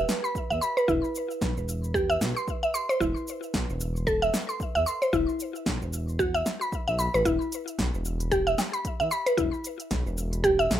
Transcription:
Already playing: B4
0.09 snare, cabasa
0.24 B5, cabasa
0.35 kick, cabasa
0.50 E2 E5, cabasa
0.61 B5, cabasa
0.77 B4, cabasa
0.88 E1 E4, kick, cabasa
1.04 cabasa
1.15 cabasa
1.31 cabasa
1.41 B1, kick, snare, cabasa
1.57 E1, cabasa
1.69 cabasa
1.84 cabasa
1.94 G4, kick, cabasa
2.10 E5, cabasa
2.21 B1, snare, cabasa
2.37 C6, cabasa
2.48 kick, cabasa
2.63 E5, cabasa
2.74 C6, cabasa
2.89 C5, cabasa
3.00 E1 E4, kick, cabasa
3.16 cabasa
3.28 cabasa
3.43 cabasa
3.54 B1, kick, snare, cabasa
3.69 E1, cabasa
3.81 cabasa
3.96 cabasa
4.07 A4, kick, cabasa
4.22 E5, cabasa
4.34 snare, cabasa
4.49 C6, cabasa
4.60 kick, cabasa
4.75 E2 E5, cabasa
4.86 C6, cabasa
5.02 C5, cabasa
5.13 E1 E4, kick, cabasa
5.29 cabasa
5.40 cabasa
5.55 cabasa
5.66 B1, kick, snare, cabasa
5.82 E1, cabasa
5.93 cabasa
6.09 cabasa
6.19 F#4, kick, cabasa
6.34 E5, cabasa
6.46 snare, cabasa
6.61 B5, cabasa
6.72 kick, cabasa
6.88 B1 E5, cabasa
6.99 B5, cabasa
7.14 A1 B4, cabasa
7.25 E1 E4, kick, closed hi-hat, cabasa
7.41 cabasa
7.52 closed hi-hat, cabasa
7.68 closed hi-hat, cabasa
7.79 B1, kick, snare, closed hi-hat, cabasa
7.94 E1, cabasa
8.05 cabasa
8.20 closed hi-hat, cabasa
8.31 G4, kick, closed hi-hat, cabasa
8.47 E5, cabasa
8.58 snare, cabasa, low woodblock
8.73 B5, closed hi-hat, cabasa
8.85 kick, closed hi-hat, cabasa
9.00 E2 E5, cabasa
9.11 B5, cabasa
9.26 B4, closed hi-hat, cabasa
9.37 E1 E4, kick, closed hi-hat, cabasa
9.53 cabasa
9.64 closed hi-hat, cabasa
9.80 closed hi-hat, cabasa
9.91 B1, kick, snare, closed hi-hat, cabasa
10.06 E1, cabasa
10.18 cabasa
10.33 closed hi-hat, cabasa
10.44 G4, kick, closed hi-hat, cabasa
10.59 E5, cabasa
10.71 B1, snare, cabasa

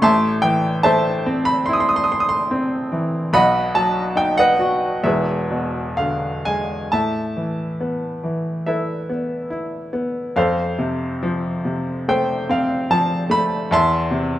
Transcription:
0.02 A1 A2 E5 A5 C6
0.42 E3 G5
0.83 A3 C5 E5 A5
1.26 C4
1.45 B5
1.66 E4 C6
1.73 D#6
1.80 C6
1.89 D#6
1.96 C6
2.04 D#6
2.12 C6
2.20 D#6
2.29 C6
2.51 C4
2.92 E3
3.33 B1 B2 D#5 F#5 B5
3.75 F#3 A5
4.16 D#4 G5
4.38 B4 D#5 F#5
4.59 F#4
5.04 E1 E2 G#4 B4 E5
5.50 B2
5.97 D3 F5
6.45 G#3 G#5
6.92 A2 E5 A5
7.37 E3
7.81 B3
8.24 E3
8.66 E4 A4 B4 E5
9.10 B3
9.50 E4
9.93 B3
10.36 F2 A4 C5 F5
10.79 C3
11.23 F3
11.65 C3
12.08 A3 C5 G5
12.49 C4 F5
12.91 F3 A5
13.30 A3 B5
13.71 E2 E5 A5 C6
14.11 C3

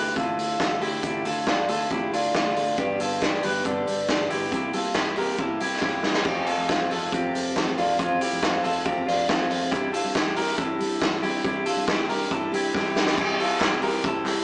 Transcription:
Already playing: D2 D4 E4 G4 A4 B4
0.15 D2 D3 F3 D4 E4 F4 A4, kick, closed hi-hat
0.37 D2 D4 E4 A4, open hi-hat
0.59 D2 F3 D4 E4, kick, snare, closed hi-hat
0.80 D2 D4 E4 G4 A4, open hi-hat
1.03 D2 D3 F3 D4 E4 G4 A4, kick, closed hi-hat
1.24 D2 D4 E4 F4 A4, open hi-hat
1.46 F3 D4 E4 F4 A4, kick, snare, closed hi-hat
1.68 D2 D4 E4 F4 A4, open hi-hat
1.90 D2 D3 F3 D4 E4 G4 A4, kick, closed hi-hat
2.11 D2 D4 E4 F4 A4, open hi-hat
2.32 D2 F3 D4 E4 F4 A4, kick, snare, closed hi-hat
2.54 D2 D4 E4 A4, open hi-hat
2.76 G1 G2 D3 G3 B3 D4 G4, kick, closed hi-hat
2.97 G1 G3 B3 D4 G4 A4, open hi-hat
3.02 F4
3.20 G3 B3 D4 G4, kick, snare, closed hi-hat
3.41 G1 G3 B3 D4 G4 B4, open hi-hat
3.45 G4
3.64 G1 G2 D3 G3 B3 D4 G4 A4, kick, closed hi-hat
3.86 G1 G3 B3 D4 G4, open hi-hat
4.07 G1 G3 B3 D4 G4, kick, snare, closed hi-hat
4.29 G1 G3 B3 D4 E4 G4, open hi-hat
4.51 C2 C3 G3 A#3 E4 G4, kick, closed hi-hat
4.73 C2 A#3 E4 F4 G4 A4, open hi-hat
4.94 G3 A#3 E4, kick, snare, closed hi-hat
4.98 G4
5.16 C2 A#3 E4 G4 A#4, open hi-hat
5.38 C2 C3 G3 A#3 E4 G4 A4, kick, closed hi-hat
5.60 C2 A#3 E4 G4, open hi-hat
5.81 C2 G3 A#3 E4 G4, kick, snare
6.03 C2 A#3 E4 G4, snare
6.14 snare
6.24 F1 F3 C4 F4 G4 A4, kick, crash
6.46 C4 F4 A4, open hi-hat
6.58 F1
6.67 F1 F3 C4 F4 A4, kick, snare, closed hi-hat
6.89 F1 C4 F4 A4, open hi-hat
7.11 F1 F3 C4 F4 G4 A4, kick, closed hi-hat
7.34 F1 C4 F4 A4, open hi-hat
7.55 F1 F3 C4 F4 A4, kick, snare, closed hi-hat
7.77 F1 C4 D4 F4 A4, open hi-hat
7.98 F1 F3 C4 F4 A4, kick, closed hi-hat
8.19 C4 E4 F4 G4 A4, open hi-hat
8.33 F1
8.41 F1 F3 C4 F4 A4, kick, snare, closed hi-hat
8.62 F1 C4 F4 A4, open hi-hat
8.84 F1 F3 C4 F4 G4 A4, kick, closed hi-hat
9.05 F1 C4 D4 F4 A4, open hi-hat
9.28 F1 F3 C4 F4 A4, kick, snare, closed hi-hat
9.50 F1 C4 F4 A4, open hi-hat
9.72 C2 C3 G3 D4 E4 G4, kick, closed hi-hat
9.92 D4 E4 F4 G4 A4, open hi-hat
10.05 C2
10.13 C2 G3 D4 E4 G4, kick, snare, closed hi-hat
10.35 C2 D4 E4 G4 A#4, open hi-hat
10.57 C2 C3 G3 D4 E4 G4 A4, kick, closed hi-hat
10.79 C2 D4 E4 G4, open hi-hat
10.99 C2 G3 D4 E4 G4, kick, snare, closed hi-hat
11.22 C2 D4 E4 G4, open hi-hat
11.44 C2 C3 G3 D4 E4 G4, kick, closed hi-hat
11.65 D4 E4 F4 G4 A4, open hi-hat
11.77 C2
11.87 C2 G3 D4 E4 G4, kick, snare, closed hi-hat
12.08 C2 D4 E4 G4 A#4, open hi-hat
12.31 C2 C3 G3 D4 E4 G4 A4, kick, closed hi-hat
12.52 C2 D4 E4 G4, open hi-hat
12.73 C2 G3 D4 E4 G4, kick, snare
12.94 C2 D4 E4 G4, snare
13.07 snare
13.17 C2 C3 G3 C4 E4 G4, kick, crash
13.38 C4 E4 F4 G4 A4, open hi-hat
13.60 C2 G3 C4 E4 G4, kick, snare, clap, closed hi-hat
13.81 C2 C4 E4 G4 A#4, open hi-hat
14.03 C3 G3 C4 E4 G4 A4, kick, closed hi-hat
14.25 C2 C4 E4 G4, clap, open hi-hat

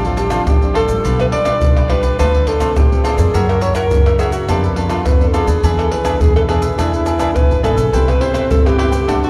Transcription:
Already playing: A1 A2 F3 C4 D4
0.05 F4 A4 C5 D5, pandeiro, shaker
0.17 F4 G4 A4 C5 D5, pandeiro, shaker
0.30 F3 C4 D4 F4 A4 C5 D5, pandeiro, tamborim, shaker, surdo
0.47 A1 A2 G4, pandeiro, tamborim, shaker, surdo
0.62 F3 C4 D4, pandeiro, shaker
0.74 F4 A4 C5 D5, pandeiro, tamborim
0.88 A1 G3 D4 F4 A4 C5 D5, pandeiro, shaker, surdo
1.04 B1 B2 F4 G4 B4 D5, pandeiro, shaker, surdo
1.20 B4, pandeiro, tamborim, shaker
1.31 F4 G4 B4 D5, pandeiro
1.45 G3 D4 F4 G4 B4 D5, pandeiro, tamborim, shaker, surdo
1.61 B1 B2, pandeiro, shaker, surdo
1.76 G4 B4 D5, pandeiro, tamborim, shaker
1.88 G3 D4 F4 G4 B4 D5, pandeiro, tamborim, surdo
2.02 G4 B4 D5, pandeiro, shaker, surdo
2.19 D2 D3 A3 C4 F4 A4 B4 C5 D5, pandeiro, tamborim, shaker, surdo
2.34 A4 C5 D5, pandeiro, shaker
2.47 F4 A4 C5 D5, pandeiro
2.60 A3 C4 F4 A4 C5 D5, pandeiro, tamborim, shaker, surdo
2.76 D2 A2 G4, pandeiro, tamborim, shaker, surdo
2.92 A3 C4 F4, pandeiro, shaker
3.04 F4 G#4 A4 C5 D5, pandeiro, tamborim, shaker
3.17 F2 C#4 E4 A4 A#4 C5 D5, pandeiro, shaker, surdo
3.34 F#2 F#3 F#4 A#4 C#5 E5, pandeiro, shaker, surdo
3.49 A#4, pandeiro, tamborim, shaker
3.61 C#4 E4 F#4 A#4 C#5 E5, pandeiro, shaker
3.75 F#4 A#4 C#5 E5, pandeiro, tamborim, shaker, surdo
3.91 F#2 C#3, pandeiro, shaker, surdo
4.06 C#4 E4 A#4 C#5 E5, pandeiro, tamborim, shaker
4.19 F#4 G#4 A#4 C#5 E5, pandeiro, tamborim, shaker
4.32 F#4 A#4 C#5 E5, pandeiro, shaker, surdo
4.48 F2 F3 B3 D4 F4 G4 A4 B4 D5, pandeiro, tamborim, shaker, surdo
4.63 A4 B4 D5, pandeiro, shaker
4.76 B3 D4 F4 A4 B4 D5, pandeiro
4.90 F4 A4 B4 D5, pandeiro, tamborim, shaker, surdo
5.06 F2 F3 B4, pandeiro, tamborim, shaker, surdo
5.21 B3 D4 A4, pandeiro, shaker
5.27 A4
5.33 F4 G#4 A4 B4 D5, pandeiro, tamborim, shaker
5.47 D#2 B3 D4 G#4 A4 B4 D5, pandeiro, shaker, surdo
5.63 E2 E3 D4 G#4 B4 E5, pandeiro, shaker, surdo
5.79 A4, pandeiro, tamborim, shaker
5.91 D4 G#4 B4 E5, pandeiro
6.04 B3 D4 G#4 B4 E5, pandeiro, tamborim, shaker, surdo
6.20 E2 B2 G#4, pandeiro, shaker, surdo
6.36 G#4 A4 B4 E5, pandeiro, tamborim, shaker
6.48 B3 D4 G#4 B4 E5, pandeiro, tamborim
6.62 G#4 B4 E5, pandeiro, shaker, surdo
6.78 E2 E3 B3 D4 E4 G#4 B4 E5, pandeiro, tamborim, shaker, surdo
6.93 G#4 B4 E5, pandeiro, shaker
7.06 D4 G#4 B4 E5, pandeiro, shaker
7.19 B3 D4 G#4 B4 E5, pandeiro, tamborim, shaker, surdo
7.36 D1 B2 B4, pandeiro, tamborim, shaker, surdo
7.51 E1, pandeiro, shaker
7.63 G#1 B3 D4 G#4 A4 B4 E5, pandeiro, tamborim, shaker
7.77 B1 G#4 B4 E5, pandeiro, shaker, surdo
7.93 C2 C3 B3 C4 E4 G4 B4 C5 G5, pandeiro, shaker, surdo
8.08 B4, pandeiro, tamborim, shaker
8.20 B3 E4 G4 B4 C5 G5, pandeiro
8.33 E4 B4 C5 G5, pandeiro, tamborim, shaker, surdo
8.50 C#2 G2 A4, pandeiro, shaker, surdo
8.65 B3 E4 G4 B4 C5 G5, pandeiro, tamborim, shaker
8.78 E4 G4 B4 C5 G5, pandeiro, tamborim
8.91 A3 C4 F#4 B4 C5 G5, pandeiro, shaker, surdo
9.08 D2 D3 D4 F#4 A4 C5 D5, pandeiro, tamborim, shaker, surdo
9.22 F#4 A4 C5 D5, pandeiro, shaker

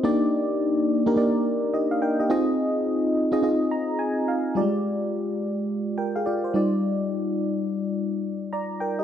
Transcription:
0.03 A#3 D4 D#4 G4 D5
1.06 A#3 D4 D#4 G4 A#4
1.16 A#3 D4 D#4 G4 D5
1.74 G4 D#5
1.91 F5
2.02 A#4 G5
2.19 G4 D#5
2.30 C4 D#4 F4 G#4 D#5
3.32 C4 D#4 F4 G#4 D#5
3.42 C4 D#4 F4 G#4 D#5
3.71 A#5
3.99 G#5
4.28 F5
4.55 G3 F4 G4 D5
4.61 G#3
5.98 A#4 G5
6.16 G#4 F5
6.26 F4 D5
6.44 C5
6.54 G3 D#4 F4 D5
8.53 D5 A#5
8.80 A#4 G5
8.99 G4 D#5

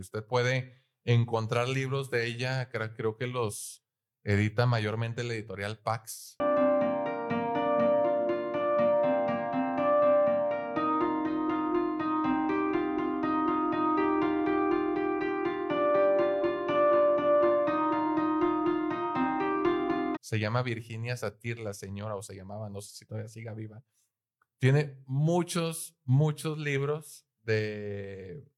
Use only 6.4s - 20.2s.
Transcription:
Already playing: A#3 C4 D4 F4
6.56 C4
6.81 A#3
7.06 A#4
7.30 A#3
7.55 D4
7.79 A#3
8.04 F4
8.29 F4
8.54 D4
8.78 A#3
9.03 C4
9.28 A#3
9.53 C4
9.77 D4
10.02 C4
10.26 A#3
10.51 A#4
10.76 D#4
11.00 F4
11.25 D#4
11.49 F4
11.74 F4
11.99 D#4
12.24 C4
12.49 G4
12.73 F4
12.98 F4
13.23 D#4
13.48 F4
13.72 D#4
13.97 G4
14.21 F4
14.46 G4
14.71 F4
14.96 G4
15.21 G4
15.45 F4
15.70 D4
15.94 G4
16.19 F4
16.44 F4
16.68 D4
16.93 F4
17.18 D4
17.42 F4
17.67 D#4
17.92 F4
18.17 D#4
18.41 F4
18.66 F4
18.90 D#4
19.15 C4
19.40 G4
19.65 F4
19.89 F4

